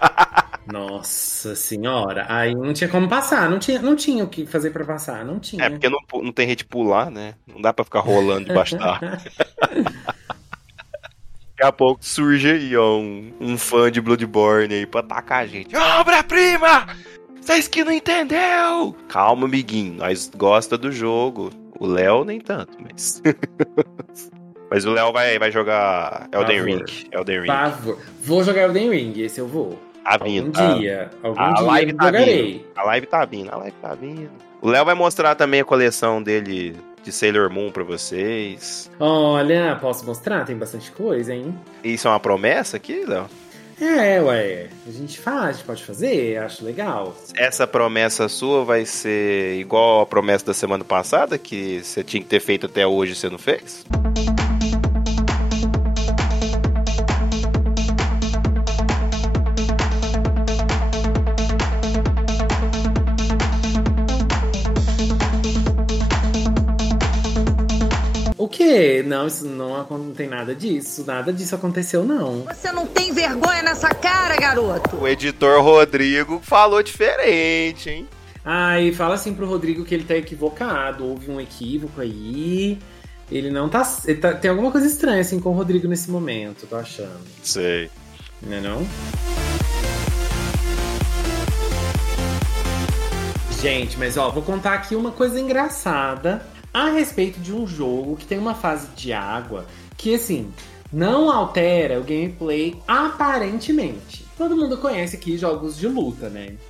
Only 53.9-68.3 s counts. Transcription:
<<
  \new Staff \with { instrumentName = "Synth arpeggio sound" } { \time 4/4 \key c \major \tempo 4 = 133 a16 a16 a16 a16 a16 a16 a16 a16 a16 a16 a16 a16 a16 a16 a16 a16 | a16 a16 a16 a16 a16 a16 a16 a16 a16 a16 a16 a16 a16 a16 a16 a16 | a16 a16 a16 a16 a16 a16 a16 a16 a16 a16 a16 a16 a16 a16 a16 a16 | a16 a16 a16 a16 a16 a16 a16 a16 a16 a16 a16 a16 a16 a16 a16 a16 |
a16 a16 a16 a16 a16 a16 a16 a16 a16 a16 a16 a16 a16 a16 a16 a16 | a16 a16 a16 a16 a16 a16 a16 a16 a16 a16 c'16 a16 a16 a'16 g16 a16 | a16 a16 a16 a16 a16 a16 a16 a16 a16 a16 a16 a16 a16 a16 a16 a16 | a16 a16 a16 a16 a16 a16 a16 a16 a16 a16 a16 a16 a16 a16 a16 a16 | }
  \new Staff \with { instrumentName = "Sub bass" } { \clef bass \time 4/4 \key c \major r8 a,,16 a,,16 r8 a,,16 a,,16 r8 a,,16 a,,16 r8 a,,16 a,,16 | r8 a,,16 a,,16 r8 a,,16 a,,16 r8 a,,16 a,,16 r8 a,,16 a,,16 | r8 a,,16 a,,16 r8 a,,16 a,,16 r8 a,,16 a,,16 r8 a,,16 a,,16 | r8 a,,16 a,,16 r8 a,,16 a,,16 r8 a,,16 a,,16 r8 a,,16 a,,16 |
r8 a,,16 a,,16 r8 a,,16 a,,16 r8 a,,16 a,,16 r8 a,,16 a,,16 | r8 a,,16 a,,16 r8 a,,16 a,,16 r8 a,,16 a,,16 r8 a,,16 a,,16 | r8 a,,16 a,,16 r8 a,,16 a,,16 r8 a,,16 a,,16 r8 a,,16 a,,16 | r8 a,,16 a,,16 r8 a,,16 a,,16 r8 a,,16 a,,16 r8 a,,16 a,,16 | }
  \new DrumStaff \with { instrumentName = "Drums" } \drummode { \time 4/4 <hh bd>8 hho16 hh16 <hc hh bd>8 hho16 hh16 <hh bd>8 hho16 hh16 <hc hh bd>8 hho16 hh16 | <hh bd>8 hho16 hh16 <hc hh bd>16 hho16 hho16 hh16 <hh bd>8 hho16 hh16 <hc hh bd>8 hho16 hh16 | <hh bd>8 hho16 hh16 <hc hh bd>8 hho16 hh16 <hh bd>8 hho16 hh16 <hc hh bd>8 hho16 hh16 | <hh bd>8 hho16 hh16 <hc hh bd>16 hho16 hho16 hh16 <hh bd>8 hho16 hh16 <hc hh bd>8 hho16 hh16 |
<hh bd>8 hho16 hh16 <hc hh bd>8 hho16 hh16 <hh bd>8 hho16 hh16 <hc hh bd>8 hho16 hh16 | <hh bd>8 hho16 hh16 <hc hh bd>16 hho16 hho16 hh16 <hh bd>8 hho16 hh16 <hc hh bd>8 hho16 hh16 | <cymc hh bd>16 sn16 <hh hho>16 hh16 <hc hh bd sn>16 sn16 hho16 <hh sn>16 <hh bd>8 <hh hho>16 <hh sn>16 <hc hh bd sn>16 sn16 <hh hho>16 hh16 | <hh bd>8 <hh hho>16 hh16 <hc hh bd sn>16 <hho sn>16 <hh hho>16 <hh sn>16 <hh bd>16 hh16 <hh hho>16 <hh sn>16 <hc hh bd sn>16 sn16 <hh hho>16 hh16 | }
>>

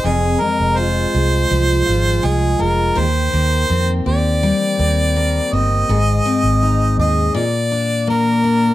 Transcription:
<<
  \new Staff \with { instrumentName = "Harmonica" } { \time 4/4 \key f \dorian \tempo 4 = 82 aes'8 bes'8 c''2 aes'8 bes'8 | c''4. d''2 ees''8~ | ees''4. ees''8 d''4 bes'4 | }
  \new Staff \with { instrumentName = "Steel-string acoustic guitar" } { \time 4/4 \key f \dorian <f, aes'>8 aes8 f'8 aes'8 f8 f'8 aes8 f'8 | <ees g'>8 bes8 c'8 g'8 g8 c'8 bes8 c'8 | <aes, aes'>8 c'8 ees'8 aes'8 bes,8 d'8 bes8 d'8 | }
  \new Staff \with { instrumentName = "Fingered electric bass" } { \clef bass \time 4/4 \key f \dorian f,,8 r16 f,,8. c,8 c,8 aes,,8 c,8 f,,8 | ees,8 ees,8 f,8 ees,8. r16 ees,4 g,,8 | aes,,8 r16 aes,,8. ees,8 r2 | }
>>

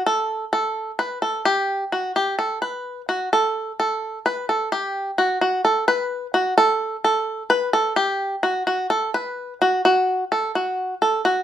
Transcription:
\new Staff \with { instrumentName = "Five-string banjo" } { \time 7/8 \key fis \phrygian \tempo 4 = 129 a'4 a'4 b'8 a'8 g'8~ | g'8 fis'8 g'8 a'8 b'4 fis'8 | a'4 a'4 b'8 a'8 g'8~ | g'8 fis'8 fis'8 a'8 b'4 fis'8 |
a'4 a'4 b'8 a'8 g'8~ | g'8 fis'8 fis'8 a'8 b'4 fis'8 | fis'4 a'8 fis'4 a'8 fis'8 | }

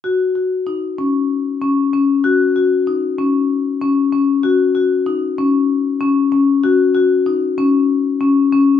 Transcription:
\new Staff \with { instrumentName = "Marimba" } { \time 7/8 \key ges \major \tempo 4 = 96 ges'8 ges'8 ees'8 des'4 des'8 des'8 | ges'8 ges'8 ees'8 des'4 des'8 des'8 | ges'8 ges'8 ees'8 des'4 des'8 des'8 | ges'8 ges'8 ees'8 des'4 des'8 des'8 | }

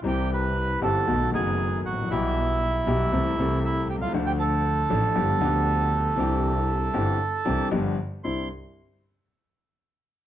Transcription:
<<
  \new Staff \with { instrumentName = "Bandoneon" } { \time 4/4 \key c \major \tempo 4 = 117 <g' g''>8 <b' b''>4 <a' a''>4 <aes' aes''>4 <fis' fis''>8 | <e' e''>2. <e' e''>8 <g' g''>16 <f' f''>16~ | <f' f''>16 <g' g''>16 <a' a''>2.~ <a' a''>8~ | <a' a''>2. r4 |
c'''8 r2. r8 | }
  \new Staff \with { instrumentName = "Grand piano" } { \clef bass \time 4/4 \key c \major << { <c, c e g c' g'>4. <g,, g, e g c' g'>8 <b,, b, dis a b fis'>8 <fis,, fis, dis a b fis'>4. | <b,, b, e g b g'>4. <b,, b, e g b g'>8 <c, c e a c' a'>8 <c, c e a c' a'>4. | <d, d f a d' a'>4. <a,, a, f a d' a'>8 <g,, g, f b d' g'>8 <d, d f b d' g'>4. | <c, c e c' d' g'>4. <g,, g, e c' d' g'>8 r8 <c, c e c' d' g'>8 <g,, g, f b d' g'>8 r8 |
<c, c' d' e'>8 r2. r8 | } \\ { r2. r8 r32 aes,,32 a,,32 bes,,32 | r2. r8 r32 b,,32 c,32 des,32 | r1 | r1 |
r1 | } >> }
  \new Staff \with { instrumentName = "Double bass" } { \clef bass \time 4/4 \key c \major c,4. g,,8 b,,8 fis,,4 a,,8 | b,,4. b,,8 c,8 c,4 c,8 | d,4. a,,8 g,,8 d,4. | c,4. g,,8 r8 c,8 g,,8 r8 |
c,8 r2. r8 | }
>>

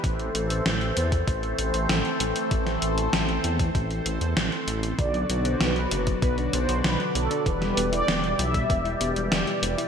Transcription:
<<
  \new Staff \with { instrumentName = "Analog polysynth" } { \time 4/4 \key a \dorian \tempo 4 = 97 r1 | r1 | d''8. c''16 b'4 b'8 c''8 b'8 a'8 | b'8. d''8. e''4 r4. | }
  \new Staff \with { instrumentName = "Analog synth pad" } { \time 4/4 \key a \dorian << { <c' c''>1~ | <c' c''>1 | <b, d''>1~ | <b, d''>1 | } \\ { <e a a'>1~ | <e a a'>1 | <d fis fis'>1 | <e g g'>1 | } >> }
  \new Staff \with { instrumentName = "Synth arpeggio sound" } { \time 4/4 \key a \dorian r1 | r1 | d16 fis16 b16 d'16 b16 fis16 d16 fis16 b16 d'16 b16 fis16 d16 fis16 b16 d'16 | e16 g16 b16 e'16 b16 g16 e16 g16 b16 e'16 b16 g16 e16 g16 b16 e'16 | }
  \new Staff \with { instrumentName = "Detuned saw bass" } { \clef bass \time 4/4 \key a \dorian a,,8 a,,8 a,,8 e,8 a,,8 a,,16 a,,16 a,,16 r16 a,,16 r16 | a,,8 a,,8 a,,8 e,8 a,,8 a,,16 e,16 a,,16 r16 a,,8 | b,,8 b,,8 b,,8 fis,,8 b,,8 b,,16 b,,16 b,,16 r16 b,,16 r16 | e,,8 e,,8 e,,8 b,,8 e,,8 e,,16 e,,16 e,,16 r16 e,,16 r16 | }
  \new DrumStaff \with { instrumentName = "Drums" } \drummode { \time 4/4 <hh bd>16 hh16 hh16 hh16 <hh sn>16 hh16 hh16 <hh bd>16 <hh bd>16 hh16 hh16 hh16 <hh sn>16 hh16 hh16 hh16 | <hh bd>16 <hh sn>16 hh16 hh16 <hh sn>16 hh16 hh16 <hh bd>16 <hh bd>16 hh16 hh16 hh16 <hh sn>16 hh16 hh16 hh16 | <hh bd>16 hh16 hh16 hh16 <hh sn>16 hh16 hh16 <hh bd>16 <hh bd>16 hh16 hh16 hh16 <hh sn>16 hh16 hh16 hh16 | <hh bd>16 <hh sn>16 hh16 hh16 <hh sn>16 hh16 hh16 <hh bd>16 <hh bd>16 hh16 hh16 hh16 <hh sn>16 hh16 hh16 hh16 | }
>>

